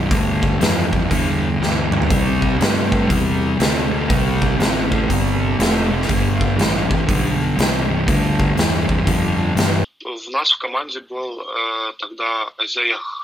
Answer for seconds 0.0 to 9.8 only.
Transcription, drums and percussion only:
0.11 kick loud
0.11 open hi-hat soft
0.43 kick medium
0.61 snare loud
0.61 open hi-hat soft
0.93 kick medium
1.11 kick medium
1.11 open hi-hat medium
1.63 snare medium
1.92 mid tom medium
2.02 floor tom medium
2.10 kick loud
2.10 open hi-hat medium
2.42 kick medium
2.61 snare loud
2.61 open hi-hat medium
2.92 kick medium
3.10 kick medium
3.10 open hi-hat medium
3.60 snare loud
3.60 open hi-hat medium
4.10 kick loud
4.10 open hi-hat soft
4.42 kick medium
4.60 snare loud
4.60 open hi-hat soft
4.92 kick medium
5.10 kick medium
5.10 open hi-hat medium
5.60 snare loud
5.60 open hi-hat medium
6.02 snare soft
6.09 kick medium
6.09 open hi-hat medium
6.41 kick medium
6.59 snare loud
6.59 open hi-hat medium
6.91 kick medium
7.09 kick medium
7.09 open hi-hat medium
7.59 snare loud
7.59 open hi-hat medium
8.08 kick loud
8.08 open hi-hat medium
8.40 kick medium
8.58 snare loud
8.58 open hi-hat medium
8.89 kick medium
9.07 kick medium
9.07 open hi-hat soft
9.57 snare loud
9.57 open hi-hat medium

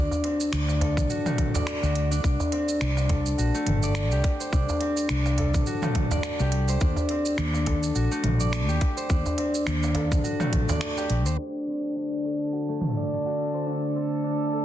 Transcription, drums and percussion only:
0.11 darbuka ka soft
0.11 darbuka dum medium
0.11 shaker soft
0.24 closed hi-hat medium
0.24 darbuka tek soft
0.40 shaker medium
0.53 finger snap medium
0.53 shaker medium
0.69 darbuka tek medium
0.69 shaker soft
0.81 closed hi-hat medium
0.81 darbuka ka medium
0.81 darbuka dum medium
0.97 kick loud
0.97 mid tom medium
0.97 shaker medium
1.10 shaker medium
1.26 mid tom medium
1.26 darbuka tek medium
1.26 shaker soft
1.38 kick medium
1.38 closed hi-hat medium
1.38 mid tom medium
1.55 darbuka tek medium
1.55 darbuka dum medium
1.55 shaker medium
1.67 finger snap loud
1.67 shaker medium
1.83 darbuka ka medium
1.83 shaker soft
1.95 closed hi-hat medium
2.11 darbuka ka soft
2.11 shaker medium
2.24 kick loud
2.24 shaker soft
2.40 darbuka dum medium
2.40 shaker soft
2.52 closed hi-hat medium
2.52 darbuka tek soft
2.69 shaker medium
2.81 finger snap medium
2.81 shaker medium
2.97 darbuka tek medium
2.97 shaker soft
3.09 kick medium
3.09 closed hi-hat medium
3.09 darbuka dum medium
3.26 shaker medium
3.39 shaker medium
3.55 shaker soft
3.66 closed hi-hat medium
3.66 mid tom medium
3.66 darbuka ka soft
3.83 shaker medium
3.95 finger snap medium
3.95 shaker medium
4.11 shaker soft
4.24 kick loud
4.24 closed hi-hat medium
4.24 darbuka ka soft
4.39 darbuka tek soft
4.39 shaker medium
4.53 kick loud
4.53 shaker soft
4.69 darbuka ka soft
4.69 darbuka dum medium
4.69 shaker soft
4.80 closed hi-hat medium
4.80 darbuka tek soft
4.97 shaker medium
5.09 finger snap medium
5.09 shaker soft
5.26 darbuka tek medium
5.26 shaker soft
5.38 closed hi-hat medium
5.38 darbuka ka medium
5.38 darbuka dum medium
5.54 kick loud
5.54 mid tom medium
5.54 shaker medium
5.66 shaker medium
5.82 mid tom medium
5.82 darbuka tek medium
5.82 shaker soft
5.95 kick medium
5.95 closed hi-hat medium
5.95 mid tom medium
6.11 darbuka tek medium
6.11 darbuka dum medium
6.11 shaker medium
6.23 finger snap medium
6.23 shaker medium
6.39 darbuka ka medium
6.39 shaker soft
6.52 closed hi-hat medium
6.68 darbuka ka soft
6.68 shaker medium
6.81 kick loud
6.81 shaker soft
6.96 darbuka dum medium
6.96 shaker soft
7.09 closed hi-hat medium
7.09 darbuka tek soft
7.26 shaker medium
7.38 finger snap loud
7.38 shaker soft
7.54 darbuka tek medium
7.54 shaker soft
7.66 kick medium
7.66 closed hi-hat medium
7.66 darbuka dum medium
7.83 shaker medium
7.95 shaker medium
8.12 shaker soft
8.24 closed hi-hat medium
8.24 mid tom medium
8.24 darbuka ka medium
8.40 shaker medium
8.53 finger snap loud
8.53 shaker medium
8.69 shaker soft
8.81 kick loud
8.81 closed hi-hat medium
8.81 darbuka ka soft
8.97 darbuka tek soft
8.97 shaker medium
9.10 kick loud
9.10 shaker soft
9.26 darbuka ka soft
9.26 darbuka dum medium
9.26 shaker soft
9.38 closed hi-hat loud
9.38 darbuka tek soft
9.54 shaker medium
9.67 finger snap loud
9.67 shaker soft
9.83 darbuka tek medium
9.83 shaker soft
9.95 closed hi-hat medium
9.95 darbuka ka medium
9.95 darbuka dum medium
10.12 kick loud
10.12 mid tom medium
10.12 shaker medium
10.24 shaker medium
10.40 mid tom medium
10.40 darbuka tek medium
10.40 shaker soft
10.53 kick medium
10.53 closed hi-hat loud
10.53 mid tom medium
10.69 darbuka tek medium
10.69 darbuka dum medium
10.69 shaker medium
10.81 finger snap loud
10.81 shaker medium
10.97 darbuka ka medium
10.97 shaker soft
11.10 closed hi-hat medium
11.26 darbuka ka soft
11.26 shaker medium
12.81 mid tom medium

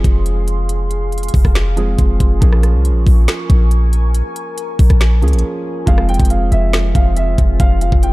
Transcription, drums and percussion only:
0.04 kick loud
0.04 closed hi-hat medium
0.26 closed hi-hat medium
0.48 closed hi-hat medium
0.69 closed hi-hat medium
0.91 closed hi-hat medium
1.12 closed hi-hat medium
1.18 closed hi-hat medium
1.23 closed hi-hat medium
1.28 closed hi-hat medium
1.34 kick loud
1.34 open hi-hat medium
1.45 kick medium
1.45 cross-stick medium
1.55 finger snap medium
1.55 snare loud
1.55 closed hi-hat medium
1.77 closed hi-hat medium
1.98 kick medium
1.98 closed hi-hat medium
2.20 kick medium
2.20 closed hi-hat medium
2.42 kick loud
2.42 closed hi-hat medium
2.53 cross-stick medium
2.63 cross-stick medium
2.63 closed hi-hat medium
2.85 closed hi-hat medium
3.07 kick loud
3.07 open hi-hat medium
3.28 finger snap medium
3.28 snare loud
3.28 closed hi-hat medium
3.50 kick loud
3.50 closed hi-hat medium
3.71 closed hi-hat medium
3.93 closed hi-hat medium
4.14 closed hi-hat medium
4.36 closed hi-hat medium
4.58 closed hi-hat medium
4.79 kick loud
4.79 closed hi-hat medium
4.79 open hi-hat medium
4.90 kick medium
4.90 cross-stick medium
4.90 closed hi-hat medium
5.01 finger snap medium
5.01 snare loud
5.01 closed hi-hat medium
5.22 closed hi-hat soft
5.28 closed hi-hat medium
5.33 closed hi-hat medium
5.39 closed hi-hat medium
5.87 kick loud
5.87 closed hi-hat medium
5.98 cross-stick loud
6.09 closed hi-hat soft
6.14 closed hi-hat medium
6.20 kick loud
6.20 closed hi-hat medium
6.25 closed hi-hat medium
6.30 closed hi-hat medium
6.52 closed hi-hat medium
6.73 finger snap medium
6.73 snare loud
6.73 closed hi-hat medium
6.95 kick loud
6.95 closed hi-hat medium
7.16 closed hi-hat medium
7.38 kick loud
7.38 closed hi-hat medium
7.60 kick loud
7.60 closed hi-hat medium
7.81 closed hi-hat medium
7.92 kick loud
8.03 closed hi-hat medium

